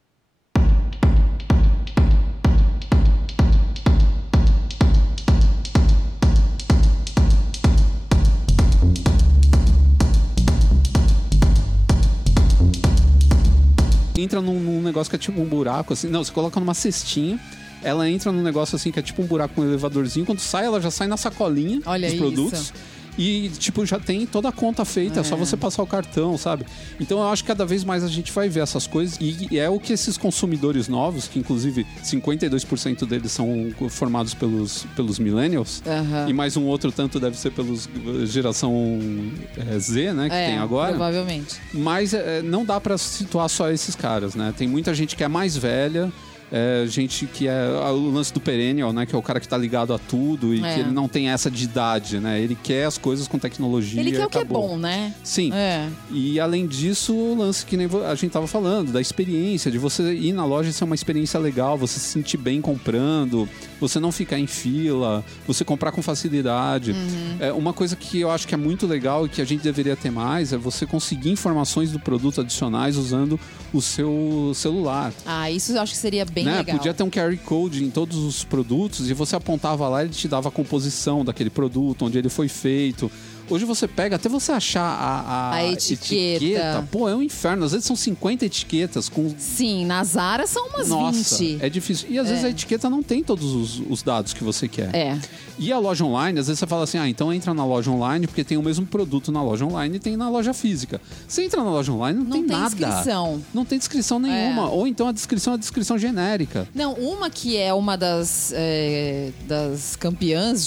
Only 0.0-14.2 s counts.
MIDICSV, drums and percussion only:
0, 0, Header, 1, 2, 480
1, 0, Start_track
1, 0, Tempo, 472441
1, 565, Time_signature, 4, 2, 24, 8
1, 14397, End_track
2, 0, Start_track
2, 0, Title_t, "Drums"
2, 564, Note_on_c, 9, 36, 110
2, 565, Note_on_c, 9, 42, 78
2, 666, Note_off_c, 9, 36, 0
2, 666, Note_off_c, 9, 42, 0
2, 701, Note_on_c, 9, 42, 52
2, 803, Note_off_c, 9, 42, 0
2, 941, Note_on_c, 9, 42, 36
2, 1043, Note_off_c, 9, 42, 0
2, 1044, Note_on_c, 9, 36, 116
2, 1045, Note_on_c, 9, 42, 79
2, 1146, Note_off_c, 9, 36, 0
2, 1147, Note_off_c, 9, 42, 0
2, 1181, Note_on_c, 9, 42, 53
2, 1283, Note_off_c, 9, 42, 0
2, 1421, Note_on_c, 9, 42, 35
2, 1523, Note_off_c, 9, 42, 0
2, 1525, Note_on_c, 9, 36, 110
2, 1526, Note_on_c, 9, 42, 79
2, 1626, Note_off_c, 9, 36, 0
2, 1627, Note_off_c, 9, 42, 0
2, 1661, Note_on_c, 9, 42, 53
2, 1763, Note_off_c, 9, 42, 0
2, 1902, Note_on_c, 9, 42, 38
2, 2003, Note_off_c, 9, 42, 0
2, 2004, Note_on_c, 9, 36, 113
2, 2005, Note_on_c, 9, 42, 81
2, 2106, Note_off_c, 9, 36, 0
2, 2107, Note_off_c, 9, 42, 0
2, 2142, Note_on_c, 9, 42, 53
2, 2244, Note_off_c, 9, 42, 0
2, 2485, Note_on_c, 9, 36, 119
2, 2486, Note_on_c, 9, 42, 79
2, 2586, Note_off_c, 9, 36, 0
2, 2587, Note_off_c, 9, 42, 0
2, 2622, Note_on_c, 9, 42, 49
2, 2723, Note_off_c, 9, 42, 0
2, 2862, Note_on_c, 9, 42, 35
2, 2963, Note_off_c, 9, 42, 0
2, 2965, Note_on_c, 9, 36, 122
2, 2966, Note_on_c, 9, 42, 74
2, 3066, Note_off_c, 9, 36, 0
2, 3067, Note_off_c, 9, 42, 0
2, 3102, Note_on_c, 9, 42, 51
2, 3203, Note_off_c, 9, 42, 0
2, 3342, Note_on_c, 9, 42, 37
2, 3443, Note_off_c, 9, 42, 0
2, 3445, Note_on_c, 9, 36, 119
2, 3446, Note_on_c, 9, 42, 76
2, 3547, Note_off_c, 9, 36, 0
2, 3547, Note_off_c, 9, 42, 0
2, 3582, Note_on_c, 9, 42, 51
2, 3683, Note_off_c, 9, 42, 0
2, 3821, Note_on_c, 9, 42, 35
2, 3923, Note_off_c, 9, 42, 0
2, 3925, Note_on_c, 9, 36, 117
2, 3925, Note_on_c, 9, 42, 76
2, 4027, Note_off_c, 9, 36, 0
2, 4027, Note_off_c, 9, 42, 0
2, 4061, Note_on_c, 9, 42, 52
2, 4163, Note_off_c, 9, 42, 0
2, 4405, Note_on_c, 9, 36, 117
2, 4405, Note_on_c, 9, 42, 74
2, 4506, Note_off_c, 9, 36, 0
2, 4507, Note_off_c, 9, 42, 0
2, 4541, Note_on_c, 9, 42, 49
2, 4643, Note_off_c, 9, 42, 0
2, 4781, Note_on_c, 9, 42, 32
2, 4882, Note_off_c, 9, 42, 0
2, 4885, Note_on_c, 9, 36, 120
2, 4885, Note_on_c, 9, 42, 75
2, 4986, Note_off_c, 9, 36, 0
2, 4986, Note_off_c, 9, 42, 0
2, 5021, Note_on_c, 9, 42, 48
2, 5122, Note_off_c, 9, 42, 0
2, 5261, Note_on_c, 9, 42, 34
2, 5363, Note_off_c, 9, 42, 0
2, 5365, Note_on_c, 9, 36, 121
2, 5365, Note_on_c, 9, 42, 73
2, 5466, Note_off_c, 9, 36, 0
2, 5467, Note_off_c, 9, 42, 0
2, 5501, Note_on_c, 9, 42, 52
2, 5602, Note_off_c, 9, 42, 0
2, 5741, Note_on_c, 9, 42, 35
2, 5843, Note_off_c, 9, 42, 0
2, 5845, Note_on_c, 9, 36, 123
2, 5845, Note_on_c, 9, 42, 78
2, 5946, Note_off_c, 9, 36, 0
2, 5946, Note_off_c, 9, 42, 0
2, 5981, Note_on_c, 9, 42, 50
2, 6083, Note_off_c, 9, 42, 0
2, 6324, Note_on_c, 9, 36, 119
2, 6325, Note_on_c, 9, 42, 73
2, 6426, Note_off_c, 9, 36, 0
2, 6427, Note_off_c, 9, 42, 0
2, 6461, Note_on_c, 9, 42, 46
2, 6562, Note_off_c, 9, 42, 0
2, 6701, Note_on_c, 9, 42, 34
2, 6803, Note_off_c, 9, 42, 0
2, 6804, Note_on_c, 9, 36, 119
2, 6805, Note_on_c, 9, 42, 74
2, 6906, Note_off_c, 9, 36, 0
2, 6907, Note_off_c, 9, 42, 0
2, 6941, Note_on_c, 9, 42, 50
2, 7043, Note_off_c, 9, 42, 0
2, 7181, Note_on_c, 9, 42, 34
2, 7283, Note_off_c, 9, 42, 0
2, 7285, Note_on_c, 9, 36, 123
2, 7285, Note_on_c, 9, 42, 69
2, 7386, Note_off_c, 9, 36, 0
2, 7387, Note_off_c, 9, 42, 0
2, 7421, Note_on_c, 9, 42, 48
2, 7523, Note_off_c, 9, 42, 0
2, 7662, Note_on_c, 9, 42, 33
2, 7763, Note_off_c, 9, 42, 0
2, 7765, Note_on_c, 9, 36, 116
2, 7765, Note_on_c, 9, 42, 69
2, 7866, Note_off_c, 9, 36, 0
2, 7867, Note_off_c, 9, 42, 0
2, 7901, Note_on_c, 9, 42, 48
2, 8003, Note_off_c, 9, 42, 0
2, 8245, Note_on_c, 9, 36, 118
2, 8245, Note_on_c, 9, 42, 75
2, 8346, Note_off_c, 9, 36, 0
2, 8347, Note_off_c, 9, 42, 0
2, 8382, Note_on_c, 9, 42, 48
2, 8483, Note_off_c, 9, 42, 0
2, 8621, Note_on_c, 9, 42, 33
2, 8723, Note_off_c, 9, 42, 0
2, 8725, Note_on_c, 9, 36, 116
2, 8725, Note_on_c, 9, 42, 70
2, 8826, Note_off_c, 9, 36, 0
2, 8826, Note_off_c, 9, 42, 0
2, 8861, Note_on_c, 9, 42, 48
2, 8962, Note_off_c, 9, 42, 0
2, 9101, Note_on_c, 9, 42, 33
2, 9202, Note_off_c, 9, 42, 0
2, 9205, Note_on_c, 9, 36, 114
2, 9205, Note_on_c, 9, 42, 72
2, 9306, Note_off_c, 9, 36, 0
2, 9306, Note_off_c, 9, 42, 0
2, 9341, Note_on_c, 9, 42, 49
2, 9443, Note_off_c, 9, 42, 0
2, 9581, Note_on_c, 9, 42, 32
2, 9683, Note_off_c, 9, 42, 0
2, 9685, Note_on_c, 9, 36, 120
2, 9685, Note_on_c, 9, 42, 73
2, 9786, Note_off_c, 9, 36, 0
2, 9787, Note_off_c, 9, 42, 0
2, 9821, Note_on_c, 9, 42, 49
2, 9922, Note_off_c, 9, 42, 0
2, 10165, Note_on_c, 9, 36, 111
2, 10165, Note_on_c, 9, 42, 74
2, 10266, Note_off_c, 9, 36, 0
2, 10266, Note_off_c, 9, 42, 0
2, 10301, Note_on_c, 9, 42, 47
2, 10403, Note_off_c, 9, 42, 0
2, 10541, Note_on_c, 9, 42, 34
2, 10643, Note_off_c, 9, 42, 0
2, 10645, Note_on_c, 9, 36, 112
2, 10645, Note_on_c, 9, 42, 78
2, 10746, Note_off_c, 9, 36, 0
2, 10747, Note_off_c, 9, 42, 0
2, 10781, Note_on_c, 9, 42, 51
2, 10883, Note_off_c, 9, 42, 0
2, 11022, Note_on_c, 9, 42, 37
2, 11123, Note_off_c, 9, 42, 0
2, 11125, Note_on_c, 9, 36, 114
2, 11125, Note_on_c, 9, 42, 76
2, 11226, Note_off_c, 9, 36, 0
2, 11227, Note_off_c, 9, 42, 0
2, 11261, Note_on_c, 9, 42, 51
2, 11363, Note_off_c, 9, 42, 0
2, 11501, Note_on_c, 9, 42, 35
2, 11603, Note_off_c, 9, 42, 0
2, 11605, Note_on_c, 9, 36, 114
2, 11605, Note_on_c, 9, 42, 81
2, 11706, Note_off_c, 9, 42, 0
2, 11707, Note_off_c, 9, 36, 0
2, 11741, Note_on_c, 9, 42, 51
2, 11843, Note_off_c, 9, 42, 0
2, 12085, Note_on_c, 9, 36, 109
2, 12085, Note_on_c, 9, 42, 80
2, 12186, Note_off_c, 9, 36, 0
2, 12186, Note_off_c, 9, 42, 0
2, 12221, Note_on_c, 9, 42, 53
2, 12323, Note_off_c, 9, 42, 0
2, 12461, Note_on_c, 9, 42, 36
2, 12563, Note_off_c, 9, 42, 0
2, 12565, Note_on_c, 9, 36, 109
2, 12565, Note_on_c, 9, 42, 81
2, 12666, Note_off_c, 9, 36, 0
2, 12667, Note_off_c, 9, 42, 0
2, 12701, Note_on_c, 9, 42, 52
2, 12803, Note_off_c, 9, 42, 0
2, 12941, Note_on_c, 9, 42, 37
2, 13043, Note_off_c, 9, 42, 0
2, 13045, Note_on_c, 9, 36, 111
2, 13045, Note_on_c, 9, 42, 79
2, 13146, Note_off_c, 9, 36, 0
2, 13147, Note_off_c, 9, 42, 0
2, 13181, Note_on_c, 9, 42, 52
2, 13283, Note_off_c, 9, 42, 0
2, 13421, Note_on_c, 9, 42, 37
2, 13523, Note_off_c, 9, 42, 0
2, 13525, Note_on_c, 9, 36, 115
2, 13525, Note_on_c, 9, 42, 78
2, 13626, Note_off_c, 9, 36, 0
2, 13626, Note_off_c, 9, 42, 0
2, 13661, Note_on_c, 9, 42, 53
2, 13763, Note_off_c, 9, 42, 0
2, 14005, Note_on_c, 9, 36, 106
2, 14005, Note_on_c, 9, 42, 82
2, 14106, Note_off_c, 9, 36, 0
2, 14107, Note_off_c, 9, 42, 0
2, 14141, Note_on_c, 9, 42, 56
2, 14243, Note_off_c, 9, 42, 0
2, 14397, End_track
0, 0, End_of_file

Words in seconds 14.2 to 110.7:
entra num, num negócio que é tipo um buraco, assim. Não, você coloca numa cestinha. Ela entra num negócio assim que é tipo um buraco com um elevadorzinho. Quando sai, ela já sai na sacolinha Olha dos isso. produtos. E, tipo, já tem toda a conta feita, é. só você passar o cartão, sabe? Então eu acho que cada vez mais a gente vai ver essas coisas. E, é o que esses consumidores novos, que inclusive 52% deles são formados pelos, pelos millennials, e mais um outro tanto deve ser pelos geração é, Z, né, que É, tem agora. Provavelmente. Mas é, não dá pra situar só esses caras, né? Tem muita gente que é mais velha, é, gente que é o lance do perennial, né? Que é o cara que tá ligado a tudo e É. que ele não tem essa de idade, né? Ele quer as coisas com tecnologia. Ele quer o que é bom, né? Sim. É. E além disso, o lance que nem a gente tava falando, da experiência, de você ir na loja e ser uma experiência legal, você se sentir bem comprando, você não ficar em fila, você comprar com facilidade. Uhum. É, uma coisa que eu acho que é muito legal e que a gente deveria ter mais é você conseguir informações do produto adicionais usando o seu celular. Ah, isso eu acho que seria bem bem né? legal. Podia ter um QR Code em todos os produtos e você apontava lá e ele te dava a composição daquele produto, onde ele foi feito. Hoje você pega, até você achar a, a, A etiqueta. pô, é um inferno. Às vezes são 50 etiquetas com. Sim, na Zara são umas Nossa, 20. é difícil. E às vezes a etiqueta não tem todos os, os dados que você quer. É. E a loja online, às vezes você fala assim, ah, então entra na loja online porque tem o mesmo produto na loja online e tem na loja física. Você entra na loja online, não, Não tem, tem nada. descrição. Não tem descrição nenhuma. É. Ou então a descrição é a descrição genérica. Não, uma que é uma das, é, das campeãs